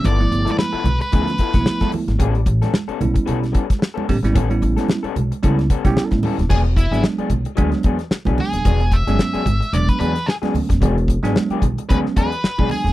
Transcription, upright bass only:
X:1
M:4/4
L:1/16
Q:"Swing 16ths" 1/4=111
K:Emix
V:1 name="Upright bass" clef=bass
=G,,,2 G,,, z3 B,,, z D,,2 z B,,, z =G,, z ^G,,, | A,,,2 A,,, z3 B,,, z B,,,2 z4 A,,, G,,, | A,,,2 A,,, z3 B,,, z C,,2 z B,,, z A,, z ^D,,, | E,,,3 G,,, z2 B,,, z D,, z E,, z2 B,,, z ^D,,, |
E,,,3 =G,,, z2 ^G,,, z E,,, z E,, z3 D,, ^D,,, | E,,,3 G,,, z2 B,,, z D,, z E,, z2 B,,, z ^D,,, |]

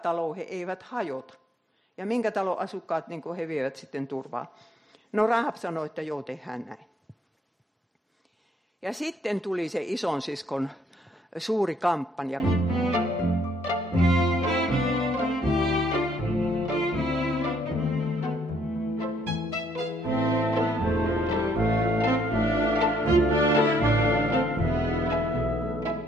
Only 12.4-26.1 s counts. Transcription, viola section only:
X:1
M:6/8
L:1/8
Q:3/8=79
K:Ddor
V:1 name="Viola section"
z2 A z2 A | [K:Am] z2 A z2 A | z2 A z2 A | z2 B z2 A |
z2 A z2 ^G | C2 B, A, F, G, | A,2 C D3 | F D E D2 C |
B,3 z3 |]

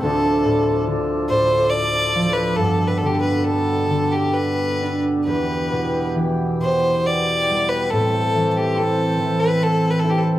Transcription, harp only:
X:1
M:3/4
L:1/8
Q:1/4=70
K:Am
V:1 name="Harp" clef=bass
D,, A,, D, A,,2 F, | G,, D, B, D,2 D | E,, B,, E, B,,2 G, | A,, E, C E,2 E |]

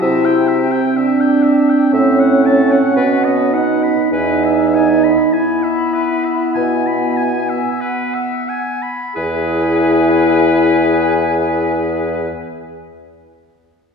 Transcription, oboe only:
X:1
M:4/4
L:1/16
Q:1/4=50
K:E
V:1 name="Oboe"
e =g e g e g e g e f a f B d f b | B e g b g e B e g b g e B e g b | B16 |]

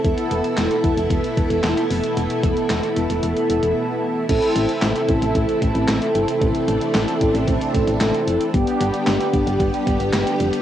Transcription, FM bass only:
X:1
M:4/4
L:1/16
Q:1/4=113
K:Am
V:1 name="FM bass" clef=bass
E,,, z E,,, z E,,, z E,,, E,,, E,,, z E,,, E,,, E,,, z F,,, z | E,,, z E,,, z E,,, z E,,, E,,, E,,, z E,,, E,,, z4 | A,,, z A,,, z A,,, z A,,, A,,, A,,, z A,,, A,,, A,,, z G,,, z | A,,, z A,,, z A,,, z A,,, A,,, A,,, z A,,, A,,, A,,, z F,,, z |
G,,, z G,,, z G,,, z G,,, G,,, G,,, z G,,, G,,, G,,, z F,,, z |]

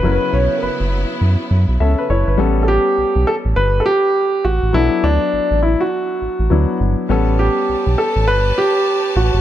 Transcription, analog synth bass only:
X:1
M:4/4
L:1/16
Q:"Swing 16ths" 1/4=102
K:Amix
V:1 name="Analog synth bass" clef=bass
F,,, z B,,, z F,,, F,,,2 z F,, z F,, B,,, C,, z F,,, G,,, | A,,,3 z B,,, B,,, z A,,, G,,,2 z4 A,,, A,,, | B,,, z D,, z A,,, A,,,2 z3 A,,, A,,, D,, z G,,, z | A,,,3 z B,,, B,,, z A,,, G,,,2 z4 A,,, G,,, |]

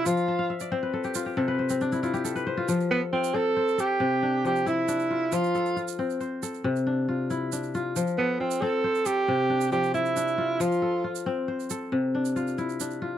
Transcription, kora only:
X:1
M:12/8
L:1/16
Q:3/8=91
K:Flyd
V:1 name="Kora"
[DF]2 a f e d c B A G F G A B c C D E F G A B c F- | F z A2 F4 c2 A4 D2 F,4 D2 F2- | F2 A2 F4 c2 A4 D2 F4 D2 F2- | F2 A2 F4 c2 A4 D2 F,4 D2 F2- |
F2 A2 F4 c2 A4 D2 F4 D2 F2 |]
V:2 name="Kora" clef=bass
F,4 z2 C4 z2 C,4 z2 E4 z2 | F,4 z2 C4 z2 C,4 z2 E4 z2 | F,4 z2 C4 z2 C,4 z2 E4 z2 | F,4 z2 C4 z2 C,4 z2 E4 z2 |
F,4 z2 C4 z2 C,4 z2 E4 z2 |]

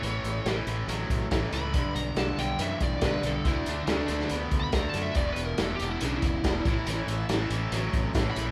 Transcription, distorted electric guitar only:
X:1
M:4/4
L:1/8
Q:1/4=140
K:Amix
V:1 name="Distorted electric guitar" clef=bass
[A,,E,]2 [A,,E,] [A,,E,] [A,,F,]2 [A,,E,] [A,,E,] | [G,,D,]2 [G,,D,] [G,,D,] [G,,E,]2 [G,,D,] [G,,D,] | [D,A,]2 [D,A,] [D,A,] [D,B,]2 [D,A,] [D,A,] | [E,,B,,]2 [E,,B,,] [E,,B,,] [E,,C,]2 [E,,B,,] [A,,E,] |
[A,,E,]2 [A,,E,] [A,,E,] [A,,F,]2 [A,,E,] [A,,E,] |]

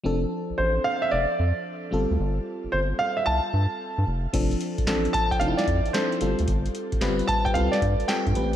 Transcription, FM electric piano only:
X:1
M:4/4
L:1/8
Q:"Swing 16ths" 1/4=112
K:Flyd
V:1 name="FM electric piano"
[F,CDA]6- [F,CDA] [G,CFA]- | [G,CFA]6- [G,CFA] z | [F,CDA]2 [F,CDA]2 [F,CD^DE]2 [F,C=DA] [G,CFA]- | [G,CFA]2 [G,CFB]2 [G,CFA]2 [G,CFA] [A,B,CGB] |]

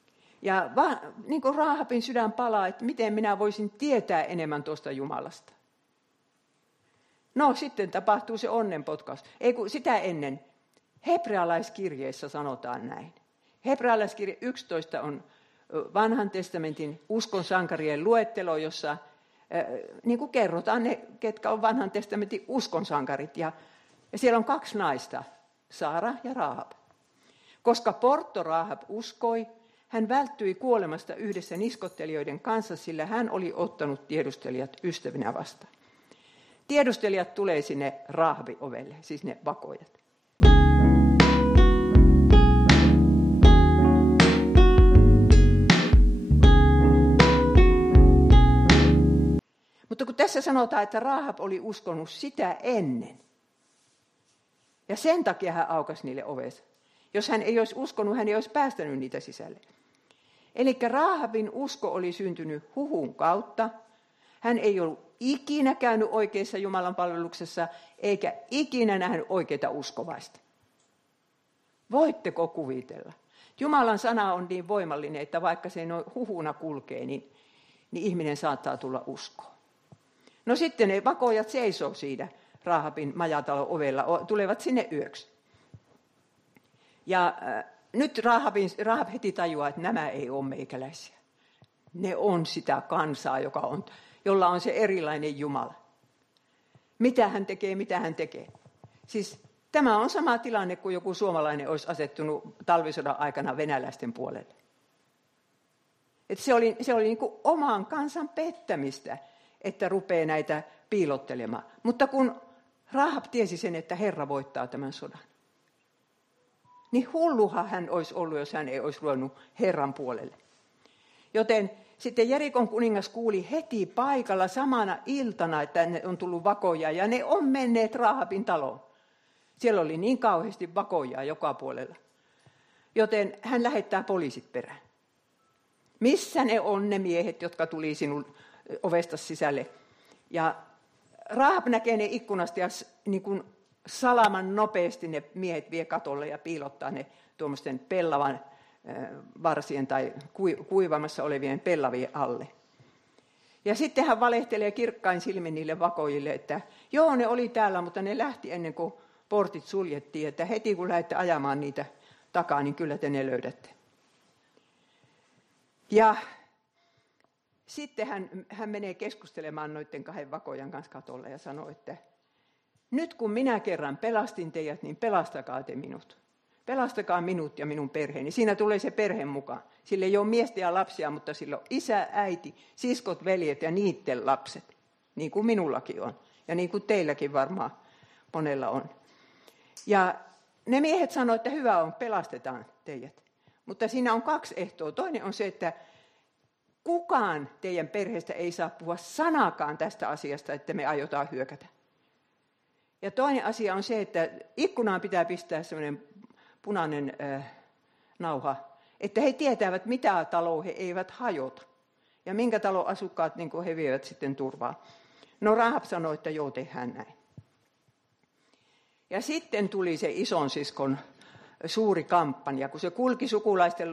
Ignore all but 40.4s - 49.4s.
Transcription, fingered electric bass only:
X:1
M:4/4
L:1/16
Q:"Swing 16ths" 1/4=80
K:C#dor
V:1 name="Fingered electric bass" clef=bass
C,,8 C,,2 B,,,2 =D,,4 | D,,8 G,,,2 F,,,2 z3 =D,, | C,,8 C,,2 B,,,2 =D,,4 |]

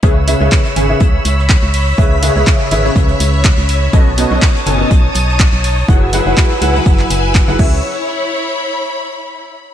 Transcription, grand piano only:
X:1
M:4/4
L:1/16
Q:"Swing 16ths" 1/4=123
K:C#m
V:1 name="Grand piano"
[C,CGBe] z [C,CGBe] [C,CGBe] z2 [C,CGBg] [C,CGBe] z8 | [C,CGBe]2 [C,CGBe] [C,CGBe]3 [C,CGBe] [C,CGBe]8- [C,CGBe] | [B,,CABd] z [B,,CABd] [B,,CABd] z2 [B,,CABg] [B,,CABd] z8 | [F,EGBf]2 [F,EGBf] [F,EGBf]3 [F,EGBf] [F,EGBf]6 [F,EGBf] [CGBe]2 |
z16 |]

